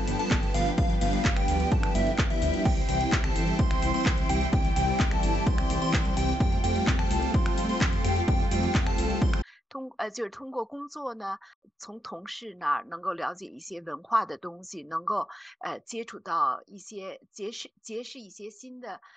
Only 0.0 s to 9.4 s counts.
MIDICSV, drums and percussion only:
0, 0, Header, 1, 2, 480
1, 0, Start_track
1, 0, Key_signature, 0, "major"
1, 0, Tempo, 468750
1, 798, Time_signature, 4, 2, 24, 8
1, 9651, End_track
2, 0, Start_track
2, 0, Title_t, "Drums"
2, 77, Note_on_c, 9, 46, 102
2, 179, Note_off_c, 9, 46, 0
2, 198, Note_on_c, 9, 42, 40
2, 300, Note_off_c, 9, 42, 0
2, 317, Note_on_c, 9, 36, 115
2, 317, Note_on_c, 9, 39, 118
2, 317, Note_on_c, 9, 42, 69
2, 419, Note_off_c, 9, 39, 0
2, 419, Note_off_c, 9, 42, 0
2, 420, Note_off_c, 9, 36, 0
2, 438, Note_on_c, 9, 42, 42
2, 540, Note_off_c, 9, 42, 0
2, 557, Note_on_c, 9, 46, 102
2, 660, Note_off_c, 9, 46, 0
2, 678, Note_on_c, 9, 42, 40
2, 780, Note_off_c, 9, 42, 0
2, 797, Note_on_c, 9, 42, 69
2, 798, Note_on_c, 9, 36, 115
2, 900, Note_off_c, 9, 36, 0
2, 900, Note_off_c, 9, 42, 0
2, 919, Note_on_c, 9, 42, 41
2, 1021, Note_off_c, 9, 42, 0
2, 1038, Note_on_c, 9, 46, 110
2, 1140, Note_off_c, 9, 46, 0
2, 1158, Note_on_c, 9, 42, 43
2, 1261, Note_off_c, 9, 42, 0
2, 1278, Note_on_c, 9, 36, 114
2, 1278, Note_on_c, 9, 39, 115
2, 1278, Note_on_c, 9, 42, 71
2, 1380, Note_off_c, 9, 36, 0
2, 1380, Note_off_c, 9, 42, 0
2, 1381, Note_off_c, 9, 39, 0
2, 1398, Note_on_c, 9, 26, 73
2, 1398, Note_on_c, 9, 42, 43
2, 1500, Note_off_c, 9, 26, 0
2, 1500, Note_off_c, 9, 42, 0
2, 1517, Note_on_c, 9, 46, 106
2, 1620, Note_off_c, 9, 46, 0
2, 1638, Note_on_c, 9, 42, 42
2, 1740, Note_off_c, 9, 42, 0
2, 1757, Note_on_c, 9, 42, 71
2, 1758, Note_on_c, 9, 36, 114
2, 1860, Note_off_c, 9, 36, 0
2, 1860, Note_off_c, 9, 42, 0
2, 1878, Note_on_c, 9, 26, 69
2, 1878, Note_on_c, 9, 42, 43
2, 1980, Note_off_c, 9, 26, 0
2, 1980, Note_off_c, 9, 42, 0
2, 1997, Note_on_c, 9, 46, 103
2, 2100, Note_off_c, 9, 46, 0
2, 2117, Note_on_c, 9, 42, 42
2, 2220, Note_off_c, 9, 42, 0
2, 2237, Note_on_c, 9, 42, 70
2, 2238, Note_on_c, 9, 36, 112
2, 2238, Note_on_c, 9, 39, 124
2, 2340, Note_off_c, 9, 36, 0
2, 2340, Note_off_c, 9, 39, 0
2, 2340, Note_off_c, 9, 42, 0
2, 2357, Note_on_c, 9, 42, 42
2, 2460, Note_off_c, 9, 42, 0
2, 2477, Note_on_c, 9, 46, 104
2, 2579, Note_off_c, 9, 46, 0
2, 2597, Note_on_c, 9, 42, 41
2, 2699, Note_off_c, 9, 42, 0
2, 2718, Note_on_c, 9, 36, 122
2, 2718, Note_on_c, 9, 42, 68
2, 2718, Note_on_c, 9, 49, 73
2, 2820, Note_off_c, 9, 36, 0
2, 2820, Note_off_c, 9, 42, 0
2, 2820, Note_off_c, 9, 49, 0
2, 2837, Note_on_c, 9, 42, 43
2, 2940, Note_off_c, 9, 42, 0
2, 2957, Note_on_c, 9, 46, 108
2, 3059, Note_off_c, 9, 46, 0
2, 3078, Note_on_c, 9, 42, 42
2, 3181, Note_off_c, 9, 42, 0
2, 3198, Note_on_c, 9, 36, 119
2, 3198, Note_on_c, 9, 39, 125
2, 3198, Note_on_c, 9, 42, 69
2, 3300, Note_off_c, 9, 36, 0
2, 3300, Note_off_c, 9, 39, 0
2, 3300, Note_off_c, 9, 42, 0
2, 3317, Note_on_c, 9, 26, 68
2, 3317, Note_on_c, 9, 42, 44
2, 3420, Note_off_c, 9, 26, 0
2, 3420, Note_off_c, 9, 42, 0
2, 3438, Note_on_c, 9, 46, 110
2, 3540, Note_off_c, 9, 46, 0
2, 3557, Note_on_c, 9, 42, 42
2, 3659, Note_off_c, 9, 42, 0
2, 3676, Note_on_c, 9, 42, 70
2, 3677, Note_on_c, 9, 36, 120
2, 3779, Note_off_c, 9, 42, 0
2, 3780, Note_off_c, 9, 36, 0
2, 3797, Note_on_c, 9, 26, 70
2, 3797, Note_on_c, 9, 42, 43
2, 3899, Note_off_c, 9, 26, 0
2, 3899, Note_off_c, 9, 42, 0
2, 3916, Note_on_c, 9, 46, 106
2, 4019, Note_off_c, 9, 46, 0
2, 4037, Note_on_c, 9, 42, 42
2, 4139, Note_off_c, 9, 42, 0
2, 4156, Note_on_c, 9, 42, 71
2, 4157, Note_on_c, 9, 36, 117
2, 4157, Note_on_c, 9, 39, 127
2, 4259, Note_off_c, 9, 39, 0
2, 4259, Note_off_c, 9, 42, 0
2, 4260, Note_off_c, 9, 36, 0
2, 4277, Note_on_c, 9, 42, 42
2, 4380, Note_off_c, 9, 42, 0
2, 4397, Note_on_c, 9, 46, 109
2, 4500, Note_off_c, 9, 46, 0
2, 4517, Note_on_c, 9, 42, 42
2, 4619, Note_off_c, 9, 42, 0
2, 4637, Note_on_c, 9, 36, 125
2, 4637, Note_on_c, 9, 42, 65
2, 4739, Note_off_c, 9, 36, 0
2, 4739, Note_off_c, 9, 42, 0
2, 4757, Note_on_c, 9, 42, 40
2, 4859, Note_off_c, 9, 42, 0
2, 4877, Note_on_c, 9, 46, 112
2, 4980, Note_off_c, 9, 46, 0
2, 4997, Note_on_c, 9, 42, 41
2, 5100, Note_off_c, 9, 42, 0
2, 5117, Note_on_c, 9, 36, 126
2, 5117, Note_on_c, 9, 42, 66
2, 5118, Note_on_c, 9, 39, 124
2, 5219, Note_off_c, 9, 36, 0
2, 5220, Note_off_c, 9, 39, 0
2, 5220, Note_off_c, 9, 42, 0
2, 5237, Note_on_c, 9, 26, 65
2, 5237, Note_on_c, 9, 42, 42
2, 5339, Note_off_c, 9, 26, 0
2, 5339, Note_off_c, 9, 42, 0
2, 5357, Note_on_c, 9, 46, 111
2, 5459, Note_off_c, 9, 46, 0
2, 5478, Note_on_c, 9, 42, 40
2, 5580, Note_off_c, 9, 42, 0
2, 5597, Note_on_c, 9, 36, 120
2, 5597, Note_on_c, 9, 42, 70
2, 5699, Note_off_c, 9, 36, 0
2, 5699, Note_off_c, 9, 42, 0
2, 5717, Note_on_c, 9, 26, 66
2, 5717, Note_on_c, 9, 42, 43
2, 5820, Note_off_c, 9, 26, 0
2, 5820, Note_off_c, 9, 42, 0
2, 5837, Note_on_c, 9, 46, 110
2, 5939, Note_off_c, 9, 46, 0
2, 5958, Note_on_c, 9, 42, 40
2, 6060, Note_off_c, 9, 42, 0
2, 6077, Note_on_c, 9, 36, 119
2, 6078, Note_on_c, 9, 39, 127
2, 6078, Note_on_c, 9, 42, 70
2, 6179, Note_off_c, 9, 36, 0
2, 6180, Note_off_c, 9, 42, 0
2, 6181, Note_off_c, 9, 39, 0
2, 6197, Note_on_c, 9, 42, 41
2, 6300, Note_off_c, 9, 42, 0
2, 6317, Note_on_c, 9, 46, 110
2, 6419, Note_off_c, 9, 46, 0
2, 6438, Note_on_c, 9, 42, 42
2, 6540, Note_off_c, 9, 42, 0
2, 6557, Note_on_c, 9, 36, 127
2, 6558, Note_on_c, 9, 42, 64
2, 6659, Note_off_c, 9, 36, 0
2, 6660, Note_off_c, 9, 42, 0
2, 6678, Note_on_c, 9, 42, 40
2, 6781, Note_off_c, 9, 42, 0
2, 6798, Note_on_c, 9, 46, 112
2, 6900, Note_off_c, 9, 46, 0
2, 6919, Note_on_c, 9, 42, 39
2, 7021, Note_off_c, 9, 42, 0
2, 7038, Note_on_c, 9, 36, 127
2, 7038, Note_on_c, 9, 39, 122
2, 7038, Note_on_c, 9, 42, 64
2, 7140, Note_off_c, 9, 36, 0
2, 7140, Note_off_c, 9, 42, 0
2, 7141, Note_off_c, 9, 39, 0
2, 7158, Note_on_c, 9, 26, 64
2, 7158, Note_on_c, 9, 42, 39
2, 7261, Note_off_c, 9, 26, 0
2, 7261, Note_off_c, 9, 42, 0
2, 7278, Note_on_c, 9, 46, 116
2, 7380, Note_off_c, 9, 46, 0
2, 7398, Note_on_c, 9, 42, 38
2, 7500, Note_off_c, 9, 42, 0
2, 7518, Note_on_c, 9, 36, 123
2, 7519, Note_on_c, 9, 42, 66
2, 7620, Note_off_c, 9, 36, 0
2, 7621, Note_off_c, 9, 42, 0
2, 7638, Note_on_c, 9, 26, 65
2, 7638, Note_on_c, 9, 42, 41
2, 7741, Note_off_c, 9, 26, 0
2, 7741, Note_off_c, 9, 42, 0
2, 7758, Note_on_c, 9, 46, 109
2, 7860, Note_off_c, 9, 46, 0
2, 7878, Note_on_c, 9, 42, 39
2, 7980, Note_off_c, 9, 42, 0
2, 7998, Note_on_c, 9, 36, 126
2, 7999, Note_on_c, 9, 39, 127
2, 7999, Note_on_c, 9, 42, 67
2, 8100, Note_off_c, 9, 36, 0
2, 8101, Note_off_c, 9, 42, 0
2, 8102, Note_off_c, 9, 39, 0
2, 8119, Note_on_c, 9, 42, 41
2, 8221, Note_off_c, 9, 42, 0
2, 8238, Note_on_c, 9, 46, 113
2, 8341, Note_off_c, 9, 46, 0
2, 8358, Note_on_c, 9, 42, 39
2, 8460, Note_off_c, 9, 42, 0
2, 8478, Note_on_c, 9, 36, 126
2, 8479, Note_on_c, 9, 42, 63
2, 8580, Note_off_c, 9, 36, 0
2, 8581, Note_off_c, 9, 42, 0
2, 8598, Note_on_c, 9, 42, 38
2, 8701, Note_off_c, 9, 42, 0
2, 8719, Note_on_c, 9, 46, 113
2, 8821, Note_off_c, 9, 46, 0
2, 8839, Note_on_c, 9, 42, 40
2, 8941, Note_off_c, 9, 42, 0
2, 8958, Note_on_c, 9, 36, 122
2, 8958, Note_on_c, 9, 42, 61
2, 8959, Note_on_c, 9, 39, 114
2, 9060, Note_off_c, 9, 36, 0
2, 9061, Note_off_c, 9, 39, 0
2, 9061, Note_off_c, 9, 42, 0
2, 9079, Note_on_c, 9, 26, 67
2, 9079, Note_on_c, 9, 42, 38
2, 9181, Note_off_c, 9, 26, 0
2, 9181, Note_off_c, 9, 42, 0
2, 9198, Note_on_c, 9, 46, 112
2, 9301, Note_off_c, 9, 46, 0
2, 9319, Note_on_c, 9, 42, 39
2, 9421, Note_off_c, 9, 42, 0
2, 9437, Note_on_c, 9, 36, 122
2, 9438, Note_on_c, 9, 42, 63
2, 9540, Note_off_c, 9, 36, 0
2, 9541, Note_off_c, 9, 42, 0
2, 9559, Note_on_c, 9, 26, 66
2, 9559, Note_on_c, 9, 42, 40
2, 9651, Note_off_c, 9, 26, 0
2, 9651, Note_off_c, 9, 42, 0
2, 9651, End_track
0, 0, End_of_file